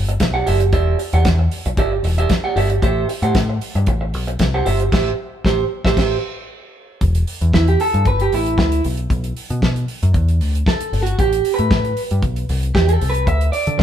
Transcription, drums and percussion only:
0.09 closed hi-hat soft
0.20 kick loud
0.20 snare loud
0.20 closed hi-hat medium
0.47 open hi-hat medium
0.60 closed hi-hat soft
0.73 kick loud
0.73 closed hi-hat medium
0.99 open hi-hat medium
1.13 closed hi-hat soft
1.25 kick loud
1.25 snare loud
1.25 closed hi-hat medium
1.51 open hi-hat medium
1.65 closed hi-hat soft
1.77 kick loud
1.77 closed hi-hat medium
2.04 open hi-hat medium
2.18 closed hi-hat soft
2.29 kick loud
2.29 snare loud
2.29 closed hi-hat medium
2.57 open hi-hat medium
2.70 closed hi-hat soft
2.82 kick loud
2.82 closed hi-hat medium
3.09 open hi-hat medium
3.23 closed hi-hat soft
3.35 kick loud
3.35 snare loud
3.35 closed hi-hat medium
3.61 open hi-hat medium
3.75 closed hi-hat soft
3.86 kick loud
3.86 closed hi-hat soft
4.14 open hi-hat medium
4.28 closed hi-hat soft
4.39 kick loud
4.39 snare loud
4.39 closed hi-hat medium
4.66 open hi-hat medium
4.80 closed hi-hat soft
4.92 kick loud
4.92 snare loud
4.92 crash medium
5.45 kick loud
5.45 snare loud
5.85 kick loud
5.85 snare loud
5.97 kick medium
5.97 snare medium
5.97 crash medium
7.01 kick loud
7.01 closed hi-hat medium
7.15 closed hi-hat soft
7.27 open hi-hat medium
7.41 closed hi-hat soft
7.53 kick loud
7.53 snare loud
7.68 closed hi-hat soft
7.80 open hi-hat medium
7.94 closed hi-hat soft
8.05 kick loud
8.05 closed hi-hat soft
8.20 closed hi-hat soft
8.32 open hi-hat medium
8.46 closed hi-hat soft
8.58 kick loud
8.58 snare loud
8.72 closed hi-hat medium
8.84 open hi-hat medium
8.97 closed hi-hat soft
9.10 kick loud
9.10 closed hi-hat medium
9.24 closed hi-hat soft
9.37 open hi-hat medium
9.50 closed hi-hat soft
9.62 kick loud
9.62 snare loud
9.76 closed hi-hat soft
9.88 open hi-hat medium
10.03 closed hi-hat soft
10.14 kick loud
10.14 closed hi-hat medium
10.28 closed hi-hat soft
10.41 open hi-hat medium
10.55 closed hi-hat soft
10.66 kick loud
10.66 snare loud
10.80 closed hi-hat medium
10.93 open hi-hat medium
11.06 closed hi-hat medium
11.19 kick loud
11.19 closed hi-hat medium
11.32 closed hi-hat medium
11.45 open hi-hat medium
11.58 closed hi-hat soft
11.71 kick loud
11.71 snare loud
11.85 closed hi-hat soft
11.97 open hi-hat medium
12.11 closed hi-hat soft
12.22 kick loud
12.22 closed hi-hat soft
12.36 closed hi-hat soft
12.49 open hi-hat medium
12.63 closed hi-hat soft
12.75 kick loud
12.75 snare loud
12.89 closed hi-hat medium
13.01 open hi-hat medium
13.14 closed hi-hat soft
13.27 kick loud
13.27 closed hi-hat medium
13.41 closed hi-hat soft
13.53 open hi-hat medium
13.67 closed hi-hat soft
13.79 kick loud
13.79 snare loud

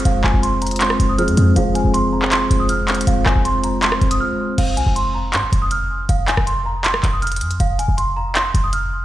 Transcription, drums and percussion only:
0.05 closed hi-hat medium
0.24 clap loud
0.43 closed hi-hat medium
0.62 closed hi-hat medium
0.62 open hi-hat medium
0.67 closed hi-hat medium
0.71 closed hi-hat medium
0.76 closed hi-hat medium
0.81 clap loud
0.81 closed hi-hat medium
0.90 cross-stick loud
1.00 closed hi-hat medium
1.18 closed hi-hat medium
1.28 closed hi-hat medium
1.37 closed hi-hat loud
1.56 closed hi-hat medium
1.75 closed hi-hat medium
1.94 closed hi-hat medium
2.22 clap medium
2.32 clap loud
2.32 closed hi-hat medium
2.51 closed hi-hat medium
2.69 closed hi-hat medium
2.88 clap loud
2.88 closed hi-hat medium
2.95 closed hi-hat medium
3.01 closed hi-hat medium
3.07 closed hi-hat medium
3.26 cross-stick medium
3.26 clap loud
3.45 closed hi-hat medium
3.64 closed hi-hat medium
3.83 clap loud
3.83 closed hi-hat medium
3.92 cross-stick loud
4.01 closed hi-hat soft
4.11 closed hi-hat medium
4.58 closed hi-hat medium
4.58 crash loud
4.77 closed hi-hat medium
4.96 closed hi-hat medium
5.33 clap loud
5.33 closed hi-hat medium
5.53 closed hi-hat medium
5.71 closed hi-hat medium
6.09 closed hi-hat medium
6.28 clap loud
6.28 closed hi-hat medium
6.37 cross-stick loud
6.47 closed hi-hat medium
6.84 clap loud
6.84 closed hi-hat medium
6.94 cross-stick loud
7.03 clap medium
7.03 closed hi-hat medium
7.22 closed hi-hat soft
7.27 closed hi-hat medium
7.32 closed hi-hat medium
7.36 closed hi-hat medium
7.41 closed hi-hat medium
7.41 open hi-hat medium
7.51 closed hi-hat soft
7.60 closed hi-hat medium
7.79 closed hi-hat medium
7.98 closed hi-hat medium
8.35 clap loud
8.35 closed hi-hat medium
8.55 closed hi-hat medium
8.73 closed hi-hat medium

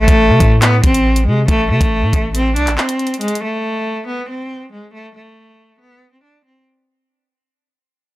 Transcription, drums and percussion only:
0.08 kick medium
0.08 closed hi-hat medium
0.40 kick loud
0.40 closed hi-hat medium
0.62 clap loud
0.62 closed hi-hat medium
0.84 kick medium
0.84 closed hi-hat medium
0.94 closed hi-hat medium
1.16 closed hi-hat medium
1.48 kick loud
1.48 closed hi-hat medium
1.81 kick medium
1.81 closed hi-hat medium
2.13 kick loud
2.13 closed hi-hat medium
2.35 closed hi-hat medium
2.56 closed hi-hat medium
2.67 clap medium
2.67 closed hi-hat medium
2.78 clap loud
2.89 closed hi-hat medium
2.99 closed hi-hat soft
3.07 closed hi-hat soft
3.14 closed hi-hat medium
3.21 closed hi-hat medium
3.28 closed hi-hat medium
3.35 closed hi-hat medium

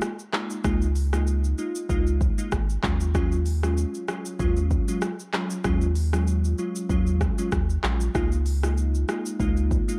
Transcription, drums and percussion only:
0.02 cross-stick loud
0.02 shaker medium
0.19 shaker medium
0.33 cross-stick loud
0.33 clap loud
0.33 shaker medium
0.50 shaker medium
0.64 kick loud
0.64 cross-stick loud
0.64 shaker medium
0.82 shaker medium
0.96 open hi-hat medium
0.96 shaker medium
1.13 cross-stick medium
1.13 shaker medium
1.27 shaker medium
1.44 shaker medium
1.58 shaker medium
1.75 shaker loud
1.89 kick medium
1.89 shaker medium
2.07 shaker soft
2.21 kick medium
2.21 shaker medium
2.38 shaker loud
2.52 kick medium
2.52 cross-stick loud
2.52 shaker medium
2.70 shaker medium
2.83 kick loud
2.83 cross-stick loud
2.83 clap loud
2.83 shaker medium
3.00 shaker medium
3.15 kick loud
3.15 cross-stick loud
3.15 shaker medium
3.32 shaker medium
3.46 open hi-hat medium
3.46 shaker medium
3.63 cross-stick medium
3.63 shaker medium
3.77 shaker medium
3.95 shaker medium
4.08 cross-stick loud
4.08 shaker medium
4.25 shaker loud
4.39 kick medium
4.39 shaker medium
4.57 shaker medium
4.71 kick medium
4.71 shaker medium
4.88 shaker loud
5.02 cross-stick loud
5.02 shaker medium
5.20 shaker medium
5.33 cross-stick loud
5.33 clap loud
5.33 shaker medium
5.50 shaker medium
5.64 kick loud
5.64 cross-stick loud
5.64 shaker medium
5.81 shaker medium
5.95 open hi-hat medium
5.95 shaker medium
6.13 cross-stick medium
6.13 shaker medium
6.27 shaker medium
6.44 shaker medium
6.58 shaker medium
6.76 shaker medium
6.89 kick medium
6.89 shaker medium
7.07 shaker soft
7.21 kick medium
7.21 cross-stick medium
7.21 shaker medium
7.38 shaker loud
7.52 kick medium
7.52 cross-stick loud
7.52 shaker medium
7.70 shaker medium
7.84 cross-stick loud
7.84 clap loud
7.84 shaker medium
8.01 shaker medium
8.15 kick loud
8.15 cross-stick loud
8.15 shaker medium
8.32 shaker medium
8.46 open hi-hat medium
8.46 shaker medium
8.63 cross-stick medium
8.63 shaker medium
8.77 shaker medium
8.95 shaker medium
9.09 cross-stick loud
9.09 shaker medium
9.26 shaker loud
9.40 kick medium
9.40 shaker medium
9.57 shaker medium
9.71 kick medium
9.71 shaker medium
9.89 shaker loud

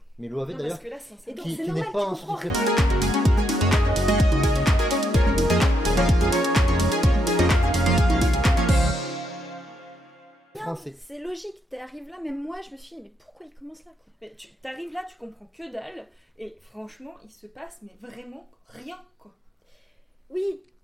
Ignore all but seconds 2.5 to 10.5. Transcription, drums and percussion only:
2.55 open hi-hat loud
2.55 ride medium
2.67 closed hi-hat medium
2.78 kick loud
2.78 clap loud
2.78 closed hi-hat medium
2.90 closed hi-hat soft
3.02 open hi-hat loud
3.02 ride medium
3.02 low conga medium
3.14 closed hi-hat medium
3.25 kick loud
3.25 closed hi-hat medium
3.37 low conga medium
3.49 open hi-hat loud
3.49 ride medium
3.49 high conga medium
3.61 closed hi-hat medium
3.72 kick loud
3.72 clap loud
3.72 closed hi-hat medium
3.96 open hi-hat medium
3.96 ride medium
4.08 closed hi-hat medium
4.20 kick loud
4.20 closed hi-hat medium
4.32 closed hi-hat soft
4.32 high conga medium
4.43 kick medium
4.43 open hi-hat loud
4.43 ride medium
4.43 high conga medium
4.55 closed hi-hat medium
4.67 kick loud
4.67 clap loud
4.67 closed hi-hat medium
4.79 closed hi-hat soft
4.91 open hi-hat medium
4.91 ride medium
5.03 closed hi-hat medium
5.14 kick loud
5.14 closed hi-hat medium
5.26 low conga medium
5.38 open hi-hat medium
5.38 ride medium
5.38 high conga medium
5.50 closed hi-hat medium
5.61 kick loud
5.61 clap loud
5.61 closed hi-hat medium
5.85 open hi-hat medium
5.85 ride medium
5.97 closed hi-hat medium
6.09 kick loud
6.09 closed hi-hat medium
6.21 closed hi-hat soft
6.21 low conga medium
6.32 open hi-hat loud
6.32 ride medium
6.44 closed hi-hat medium
6.56 kick loud
6.56 clap loud
6.56 closed hi-hat medium
6.68 closed hi-hat soft
6.80 open hi-hat medium
6.80 ride medium
6.80 low conga medium
6.92 closed hi-hat medium
7.03 kick loud
7.03 closed hi-hat medium
7.15 low conga medium
7.27 open hi-hat loud
7.27 ride medium
7.27 high conga medium
7.39 closed hi-hat medium
7.50 kick loud
7.50 clap loud
7.50 closed hi-hat medium
7.74 open hi-hat medium
7.74 ride medium
7.86 closed hi-hat medium
7.98 kick loud
7.98 closed hi-hat medium
8.10 closed hi-hat soft
8.10 high conga loud
8.21 kick medium
8.21 open hi-hat loud
8.21 ride medium
8.21 high conga medium
8.33 closed hi-hat medium
8.45 kick loud
8.45 clap loud
8.45 closed hi-hat medium
8.57 closed hi-hat soft
8.69 kick loud
8.69 crash medium

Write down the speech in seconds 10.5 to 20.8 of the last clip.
français. C'est logique, t'arrives là, même moi je me suis dit, mais pourquoi il commence là quoi Mais tu t'arrives là, tu comprends que dalle, et franchement, il se passe mais vraiment rien quoi. Oui,